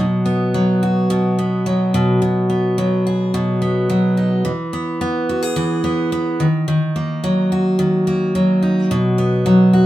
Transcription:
Already playing: F#3 F#4
0.00 B2
0.26 B3
0.54 F#3
0.83 F#4
1.10 B2
1.39 B3
1.66 F#3
1.94 B2
2.22 B2
2.50 B3
2.78 F#3
3.07 G#4
3.34 B2
3.62 B3
3.90 F#3
4.17 D#4
4.45 E3
4.73 B3
5.01 B3
5.29 F#4
5.43 G#4
5.56 E3
5.84 B3
6.12 B3
6.40 D#3
6.68 D#3
6.96 A#3
7.24 F#3
7.52 F#4
7.79 D#3
8.07 A#3
8.35 F#3
8.63 D#4
8.91 B2
9.18 B3
9.46 F#3
9.73 F#4

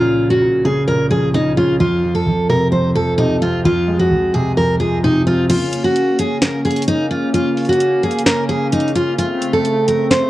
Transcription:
Already playing: A#2 C#3 F3 C#4 F4
0.30 F#4
0.42 A#2
0.65 C#3 G#4
0.88 A#2 A#4
1.11 F3 G#4
1.34 C#3 D#4
1.57 C#4 F4
1.80 F2 F4
2.03 F3
2.15 A4
2.27 F2
2.49 C3 A#4
2.72 F2 C5
2.96 F3 A4
3.18 C3 D#4
3.42 C4 F4
3.65 F2 F4
3.88 G#3
3.99 F#4
4.11 F2
4.34 C3 G#4
4.57 F2 A#4
4.80 F3 G#4
5.03 C3 D#4
5.26 C4 F4
5.50 C#3 A#3 C#4 F4, closed hi-hat, crash
5.73 closed hi-hat
5.84 F#4
5.96 closed hi-hat
6.19 G#4, closed hi-hat
6.42 A#4, snare, closed hi-hat
6.65 G#4, closed hi-hat
6.71 closed hi-hat
6.76 closed hi-hat
6.82 closed hi-hat
6.88 D#4, closed hi-hat
7.11 F4
7.34 F4, closed hi-hat
7.57 closed hi-hat, open hi-hat
7.65 F#4, closed hi-hat
7.73 closed hi-hat
7.80 closed hi-hat
8.03 G#4, closed hi-hat
8.11 closed hi-hat
8.19 closed hi-hat
8.26 A#4, snare, closed hi-hat
8.49 G#4
8.73 D#4, closed hi-hat
8.80 closed hi-hat
8.88 closed hi-hat
8.96 F4, closed hi-hat
9.19 A3 C4 F4, closed hi-hat
9.42 closed hi-hat
9.53 A4
9.65 closed hi-hat
9.88 A#4, closed hi-hat
10.11 C5, snare, closed hi-hat

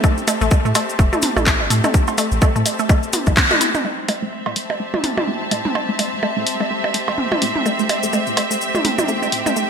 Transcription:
Already playing: C4 G4 E5 A5
0.04 A3, kick, percussion blips, cabasa
0.18 cabasa
0.27 A3, open hi-hat, percussion blips, cabasa
0.41 A1 A3, cabasa
0.51 kick, percussion blips, cabasa
0.65 A2 A3, cabasa
0.75 A3, open hi-hat, cowbell, percussion blips, cabasa
0.89 cabasa
0.99 E1 A3, kick, cabasa
1.13 A3, high tom, percussion blips, cabasa
1.22 open hi-hat, mid tom, cabasa
1.36 A1 A3, high tom, percussion blips, cabasa
1.46 A3, kick, clap, cabasa
1.60 G1, percussion blips
1.70 A2 A3, open hi-hat, cabasa
1.84 A3, mid tom, percussion blips, cabasa
1.94 kick, cabasa
2.07 A3, cowbell, cabasa
2.18 A3, open hi-hat, percussion blips, cabasa
2.32 A1, cabasa
2.42 A3, kick, percussion blips, cabasa
2.56 A2 A3, cabasa
2.66 open hi-hat, percussion blips, cabasa
2.79 A3, cabasa
2.89 A3, kick, percussion blips, cabasa
3.03 cabasa
3.13 B3, open hi-hat, high tom, cabasa
3.26 B1 E3, kick, percussion blips, cabasa
3.36 kick, clap, mid tom, cowbell, cabasa
3.50 A3, high tom, percussion blips, cabasa
3.61 E4, open hi-hat, cabasa
3.74 mid tom, percussion blips, cabasa
3.85 A3 C4, percussion blips
4.08 A3 E5, open hi-hat, percussion blips
4.22 A1 A3
4.46 A2 A3 G4, cowbell, percussion blips
4.56 A3, open hi-hat
4.62 A5
4.70 percussion blips
4.80 E1 A3
4.94 A3, high tom, percussion blips
5.04 open hi-hat, mid tom
5.17 A1 A3, high tom, percussion blips
5.28 A3
5.41 G1
5.51 A2 A3, open hi-hat, percussion blips
5.65 A3, mid tom
5.75 cowbell, percussion blips
5.89 A3
5.99 A3, open hi-hat, percussion blips
6.13 A1
6.23 A3, percussion blips
6.36 A2 A3
6.47 open hi-hat
6.60 A3, percussion blips
6.70 E1 A3
6.84 percussion blips
6.94 A3, open hi-hat
7.08 A1 A3, cowbell, percussion blips
7.18 mid tom
7.32 G1 A3, high tom, percussion blips
7.42 A2 A3, open hi-hat
7.56 mid tom
7.66 A3, percussion blips, cabasa
7.79 A3, cabasa
7.89 open hi-hat, percussion blips
7.99 A1 A3 G5, cabasa
8.13 A3, percussion blips, cabasa
8.27 A2, cabasa
8.37 A3, open hi-hat, cowbell, percussion blips
8.51 A3, cabasa
8.61 E1, cabasa
8.75 A3, high tom, percussion blips, cabasa
8.85 A3, open hi-hat, mid tom
8.98 A1, high tom, percussion blips, cabasa
9.08 A3, cabasa
9.22 G1 A3, percussion blips, cabasa
9.32 A2, open hi-hat
9.46 A3, mid tom, percussion blips, cabasa
9.56 A3, cabasa

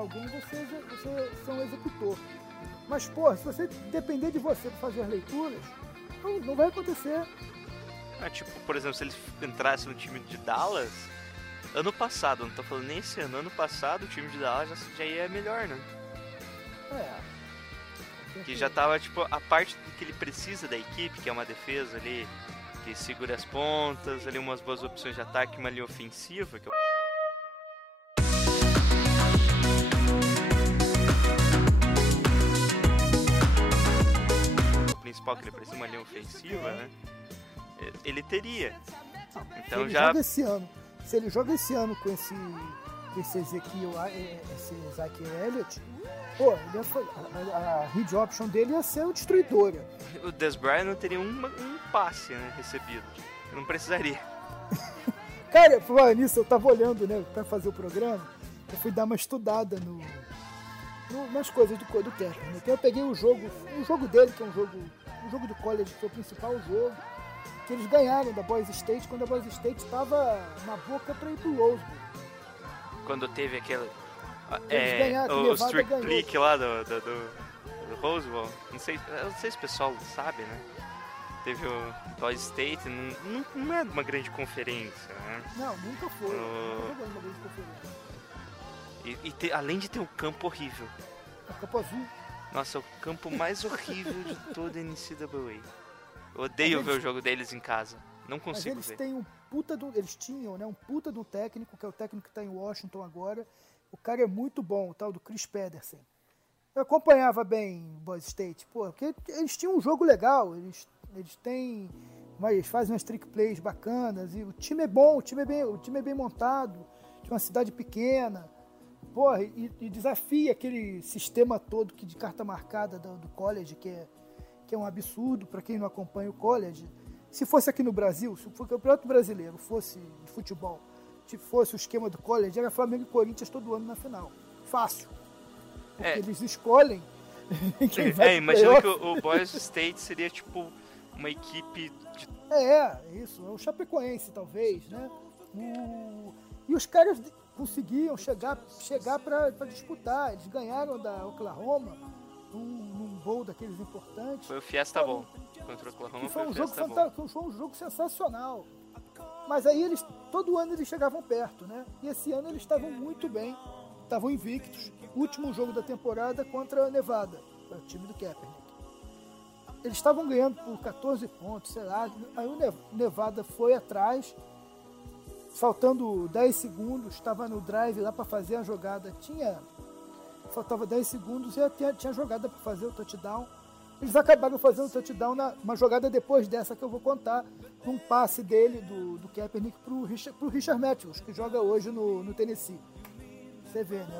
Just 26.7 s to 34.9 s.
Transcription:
26.72 D#5
28.17 B1 D#3 F#3 B3 D#4 F#4 B4, kick, crash, downlifter, shaker
28.32 D#5, muted clean electric guitar stroke, closed hi-hat, shaker
28.47 B3 D#4 F#4 B4, muted clean electric guitar stroke, open hi-hat, shaker
28.61 B1 F#3 B3 D#4 D#5, closed hi-hat, shaker
28.76 muted clean electric guitar stroke, kick, snare, clap, shaker
28.90 F#3 B3 D#4 F#4 B4, closed hi-hat, shaker
29.05 B1 F#3 B3 D#4 C#5, open hi-hat, shaker
29.20 B3 D#4 F#4 B4, muted clean electric guitar stroke, clap, closed hi-hat, shaker
29.34 muted clean electric guitar stroke, kick, shaker
29.48 B1 F#3 B3 D#4, closed hi-hat, shaker
29.63 F#3 B3 D#4 F#4 B4, clap, open hi-hat, shaker
29.78 muted clean electric guitar stroke, closed hi-hat, shaker
29.92 B2 F#3 B3 D#4 D#5, kick, snare, clap, shaker
30.07 B3 D#4 F#4 B4, muted clean electric guitar stroke, closed hi-hat, shaker
30.22 C#5, muted clean electric guitar stroke, open hi-hat, shaker
30.36 F#3 B3 D#4, closed hi-hat, shaker
30.50 B1 F#3 B3 C#4 D#4 F#4 B4, kick, shaker
30.65 muted clean electric guitar stroke, closed hi-hat, shaker
30.80 B3 D#4 F#4 B4, muted clean electric guitar stroke, open hi-hat, shaker
30.94 B1 F#3 B3 D#4 D#5, closed hi-hat, shaker
31.09 D#5, kick, snare, clap, shaker
31.23 F#3 B3 D#4 F#4 B4, closed hi-hat, shaker
31.38 B1 F#3 B3 D#4 C#5, open hi-hat, shaker
31.53 B3 D#4 F#4 B4, muted clean electric guitar stroke, clap, closed hi-hat, shaker
31.67 muted clean electric guitar stroke, kick, shaker
31.82 B1 F#3 B3 D#4, closed hi-hat, shaker
31.96 F#3 B3 D#4 F#4 G#4 B4, clap, open hi-hat, shaker
32.11 muted clean electric guitar stroke, closed hi-hat, shaker
32.25 B2 F#3 B3 D#4 B4, kick, snare, clap, shaker
32.40 B3 D#4 F#4 B4, muted clean electric guitar stroke, closed hi-hat, shaker
32.54 muted clean electric guitar stroke, open hi-hat, shaker
32.69 F#3 B3 D#4, closed hi-hat, shaker
32.83 B1 G#3 B3 D#4 G#4 B4, kick, shaker
32.98 D#5, muted clean electric guitar stroke, closed hi-hat, shaker
33.13 B3 D#4 G#4 B4, muted clean electric guitar stroke, open hi-hat, shaker
33.27 B1 B3 D#4 G#4 D#5, closed hi-hat, shaker
33.42 kick, snare, clap, shaker
33.56 B3 D#4 G#4 B4, closed hi-hat, shaker
33.71 B1 B3 D#4 G#4 C#5, open hi-hat, shaker
33.85 B3 D#4 G#4 B4, muted clean electric guitar stroke, clap, closed hi-hat, shaker
34.00 muted clean electric guitar stroke, kick, shaker
34.14 B1 B3 D#4 G#4, closed hi-hat, shaker
34.29 B3 D#4 G#4 B4, clap, open hi-hat, shaker
34.44 muted clean electric guitar stroke, closed hi-hat, shaker
34.58 B2 B3 D#4 G#4 D#5, kick, snare, clap, shaker
34.73 B3 D#4 G#4 B4, muted clean electric guitar stroke, closed hi-hat, shaker
34.87 C#5, muted clean electric guitar stroke, open hi-hat, shaker

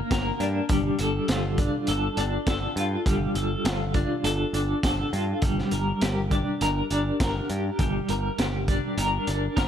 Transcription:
Already playing: A#3 D4 A#4
0.11 G1 A#4, kick, snare, closed hi-hat
0.40 G2 D4, closed hi-hat
0.69 G1 G3, kick, closed hi-hat
0.99 G1 A4, closed hi-hat
1.28 G1 F4, snare, closed hi-hat
1.58 D4, kick, closed hi-hat
1.87 G1 A4, closed hi-hat
2.17 G1 D4, closed hi-hat
2.47 G1 A4, kick, snare, closed hi-hat
2.76 G2 F4, closed hi-hat
3.06 G1 G3, kick, closed hi-hat
3.35 G1 A4, closed hi-hat
3.65 G1 F4, snare, closed hi-hat
3.94 D4, kick, closed hi-hat
4.24 G1 A4, closed hi-hat
4.53 G1 D4, closed hi-hat
4.83 G1 A4, kick, snare, closed hi-hat
5.13 G2 F4, closed hi-hat
5.42 G1 G3, kick, closed hi-hat
5.58 snare
5.71 G1 A#4, closed hi-hat
6.01 G1 G4, snare, closed hi-hat
6.31 D4, kick, closed hi-hat
6.61 G1 A#4, closed hi-hat
6.90 G1 D4, closed hi-hat
7.20 G1 A#4, kick, snare, closed hi-hat
7.50 G2 G4, closed hi-hat
7.79 G1 G3, kick, closed hi-hat
8.09 G1 A#4, closed hi-hat
8.39 G1 G4, snare, closed hi-hat
8.68 D4, kick, closed hi-hat
8.97 G1 A#4, closed hi-hat
9.27 G1 D4, closed hi-hat
9.56 G1 A#4, kick, snare, closed hi-hat

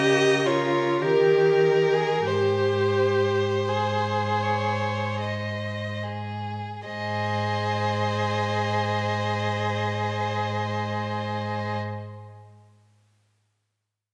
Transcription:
Already playing: C#3 G4 A#4 D#5
0.46 F4 A#4 C#5
1.01 D#3 G4 A#4
1.94 G#4
2.26 G#2 G4 C5
3.67 G#4 C5
4.43 C#5
5.21 D#5
6.03 G#4
6.87 G#2 G#4 C5 D#5

